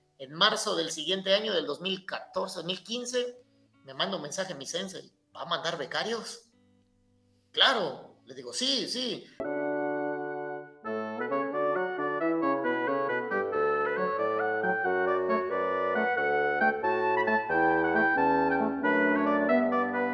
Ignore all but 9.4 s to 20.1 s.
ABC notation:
X:1
M:6/8
L:1/16
Q:3/8=90
K:D
V:1 name="Flute"
f8- f z3 | A3 B c2 d2 f2 d2 | e2 c2 B2 c2 B2 G2 | A3 B c2 d2 f2 g2 |
f2 d2 c2 d4 f2 | f4 g2 a3 b a2 | g3 f g2 a3 g z2 | B3 c d2 e2 d2 B2 |]
V:2 name="Oboe"
f8- f2 z2 | A3 B c2 d2 f2 d2 | e2 c2 B2 c2 B2 G2 | A3 B c2 d2 f2 g2 |
f2 d2 c2 d4 f2 | f4 g2 a3 b a2 | g3 f g2 a3 g z2 | B3 c d2 e2 d2 B2 |]
V:3 name="Clarinet"
F8- F2 z2 | A6 F6 | E6 A6- | A12 |
F6 B6 | A6 F4 z2 | E6 C6 | D6 B,6 |]
V:4 name="French horn"
D6 z6 | A,3 B, C2 D2 F2 D2 | E2 C2 B,2 C2 B,2 G,2 | z4 F, z4 z F, z |
z4 A, z4 z A, z | z4 A, z4 z A, z | z4 A, z4 z A, z | A,6 B,6 |]
V:5 name="Bassoon" clef=bass
D,8- D,2 z2 | A,,3 B,, C,2 D,2 F,2 D,2 | E,2 C,2 B,,2 C,2 B,,2 G,,2 | D,,6 A,,6 |
F,,6 F,,6 | D,,6 A,,6 | E,,6 E,,6 | F,,6 G,,6 |]